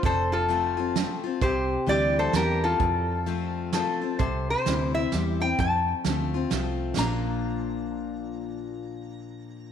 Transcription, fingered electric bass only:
X:1
M:3/4
L:1/8
Q:"Swing" 1/4=130
K:Bb
V:1 name="Fingered electric bass" clef=bass
F,,,6 | C,,2 D,,2 =E,,2 | F,,6 | C,,2 D,,2 =E,,2 |
F,,2 D,,2 C,,2 | B,,,6- | B,,,6 |]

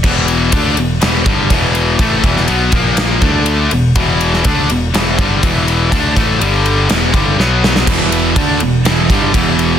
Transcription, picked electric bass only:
X:1
M:4/4
L:1/8
Q:1/4=122
K:Dlyd
V:1 name="Picked electric bass" clef=bass
E,,,2 D,, E,,, E,,, =G,,, E,,,2 | A,,, E,,, B,,, ^A,,,2 D,,2 E,,, | E,,,2 D,, E,,, E,,, z E,,,2 | D,, A,,, =G,,,2 E,,, G,,, B,,,2 |
E,,,2 D,, E,,, E,,, =G,,, E,,,2 |]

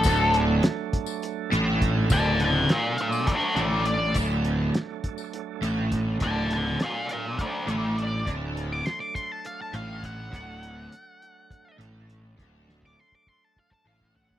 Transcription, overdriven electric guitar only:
X:1
M:7/8
L:1/8
Q:1/4=102
K:D
V:1 name="Overdriven electric guitar" clef=bass
D,,2 z3 A,,2 | D,,2 z3 A,,2 | D,,2 z3 A,,2 | D,,2 z3 A,,2 |
D,,2 z3 A,,2 | D,,2 z3 A,,2 | D,,2 z3 A,,2 |]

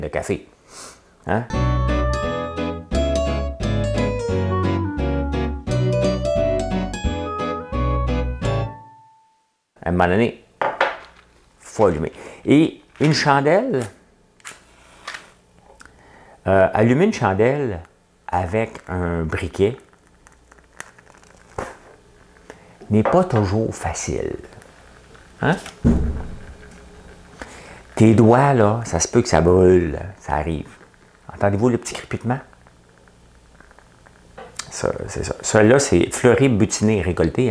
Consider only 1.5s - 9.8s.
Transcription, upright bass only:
X:1
M:4/4
L:1/8
Q:"Swing" 1/4=174
K:A
V:1 name="Upright bass" clef=bass
B,,,4 E,,4 | C,,4 G,,,4 | F,,4 C,,4 | B,,,4 F,,,4 |
E,,4 B,,,4 | A,,, z6 z |]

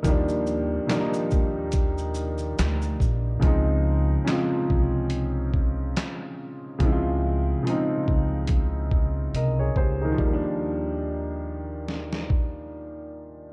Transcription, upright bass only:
X:1
M:4/4
L:1/8
Q:"Swing 16ths" 1/4=71
K:Eb
V:1 name="Upright bass" clef=bass
E,,2 z E,,3 D,, B,,, | _D,,2 z C,,3 z2 | _D,,2 z D,,3 C,, D,, | E,,8 |]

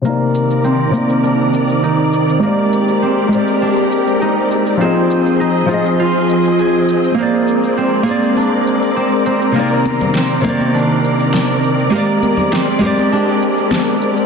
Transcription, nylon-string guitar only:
X:1
M:4/4
L:1/8
Q:1/4=101
K:Cm
V:1 name="Nylon-string guitar"
[C,B,Ed]3 [C,E,B,d]4- [C,E,B,d] | [A,GBcd]3 [A,GBcd]4- [A,GBcd] | [F,FAe]3 [F,FAe]4- [F,FAe] | [B,Acd]3 [B,Acd]4- [B,Acd] |
[C,B,Ed]3 [C,E,B,d]4- [C,E,B,d] | [A,GBcd]3 [A,GBcd]4- [A,GBcd] |]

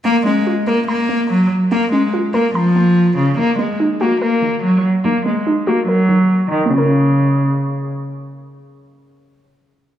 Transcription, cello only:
X:1
M:4/4
L:1/8
Q:1/4=144
K:Bbm
V:1 name="Cello" clef=bass
B, A, z B, B,2 G, z | B, A, z B, F,3 D, | B, A, z B, B,2 G, z | B, A, z B, G,3 E, |
D,6 z2 | z8 |]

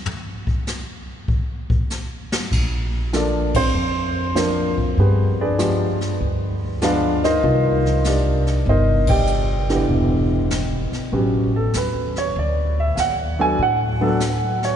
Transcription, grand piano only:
X:1
M:4/4
L:1/8
Q:"Swing" 1/4=98
K:Bb
V:1 name="Grand piano"
z8 | z2 [DABd] [Cc]3 [FB]2 | [=B,G_A=B] [DABd]3 z2 [FBdf] [E_Bce]- | [EBce]2 [DGBd]2 [EBce] [Gdeg]3 |
z4 z A =B ^c | d =e [f^f] _a f3 _d |]
V:2 name="Grand piano"
z8 | z2 [F,B,DA] z3 [F,B,Dc] z | z2 [F,_A,=B,G] z3 [F,A,B,D] z | [E,B,EF]3 z4 [D,=E,_CG]- |
[D,=E,_CG]2 z2 [^F,=B,^CG] z3 | z3 [^F,=B,DA] z [F,B,DA] z2 |]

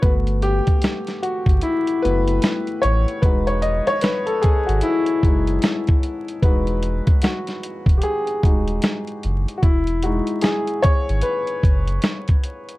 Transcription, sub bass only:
X:1
M:4/4
L:1/16
Q:"Swing 16ths" 1/4=75
K:E
V:1 name="Sub bass" clef=bass
=G,,,3 z4 G,,, z2 F,,,2 z2 A,,, z | E,,,3 z4 G,,, z2 F,,,2 z4 | E,,,3 z4 E,,, z2 D,,,2 z2 F,,, z | E,,,3 z4 G,,, z2 F,,,2 z4 |]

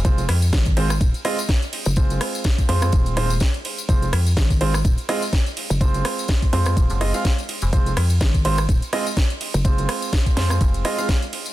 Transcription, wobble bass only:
X:1
M:4/4
L:1/16
Q:"Swing 16ths" 1/4=125
K:Fphr
V:1 name="Wobble bass" clef=bass
F,,,2 z2 A,,,4 E,,, z6 G,,,- | G,,,2 z4 F,,2 E,,,4 z4 | F,,,2 z2 A,,,4 E,,, z6 G,,,- | G,,,2 z4 F,,2 E,,, z6 z |
F,,,2 z2 A,,,4 E,,, z6 G,,,- | G,,,2 z4 F,,2 z8 |]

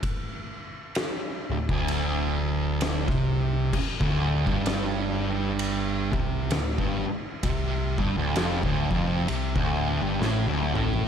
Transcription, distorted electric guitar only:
X:1
M:4/4
L:1/16
Q:"Swing" 1/4=65
K:Dm
V:1 name="Distorted electric guitar" clef=bass
z6 D,, D,,6 C,3 | z D,,2 G,,6- G,, C,2 D,, G,, z2 | C,2 G,, D,, F,, D,, F,,2 C, D,,2 G,, A,, D,, A,,2 |]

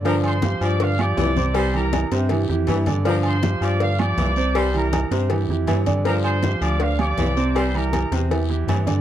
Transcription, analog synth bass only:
X:1
M:4/4
L:1/8
Q:1/4=160
K:Cmix
V:1 name="Analog synth bass" clef=bass
G,,3 G,,3 C,,2- | C,,3 G,,2 F,, G,,2- | G,,3 G,,3 C,,2- | C,,3 G,,2 F,, G,,2- |
G,,3 D,,3 C,,2- | C,,3 E,,3 G,,2 |]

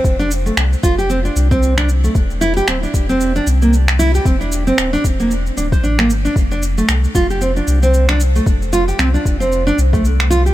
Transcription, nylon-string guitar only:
X:1
M:4/4
L:1/16
Q:"Swing 16ths" 1/4=114
K:F
V:1 name="Nylon-string guitar"
C D z A, z2 F G C D2 C2 D z A, | z2 E G C D2 C2 D z B, z2 E G | C D2 C2 D z B, z2 D c D B, z D | z D z A, z2 F G C D2 C2 D z A, |
z2 F G C D2 C2 D z A, z2 F G |]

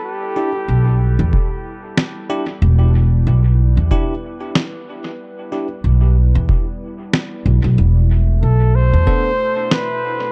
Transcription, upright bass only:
X:1
M:4/4
L:1/16
Q:"Swing 16ths" 1/4=93
K:Em
V:1 name="Upright bass" clef=bass
z4 B,,,3 E,, z8 | E,,,4 B,,,3 E,, z8 | z4 B,,,3 E,, z6 B,,, B,,, | E,,,4 B,,,3 E,, z8 |]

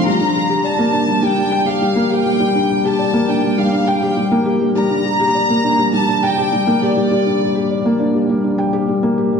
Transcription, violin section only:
X:1
M:4/4
L:1/16
Q:1/4=102
K:Cdor
V:1 name="Violin section"
b4 a4 g3 f3 g2- | g3 a3 g2 f2 g4 z2 | b8 a2 g4 d2- | d6 z8 z2 |]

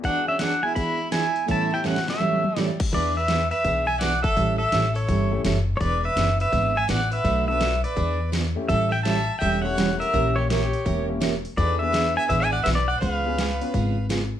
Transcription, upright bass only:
X:1
M:4/4
L:1/8
Q:"Swing" 1/4=166
K:Emix
V:1 name="Upright bass" clef=bass
z8 | z8 | E,,4 B,,,4 | A,,,2 A,,,2 =G,,,2 F,,,2 |
E,,,2 F,,,2 G,,,2 A,,,2 | B,,,4 E,,4 | A,,,4 E,,,4 | ^A,,,4 E,,,4 |
E,,4 A,,,2 B,,,2 | C,,4 G,,,4 |]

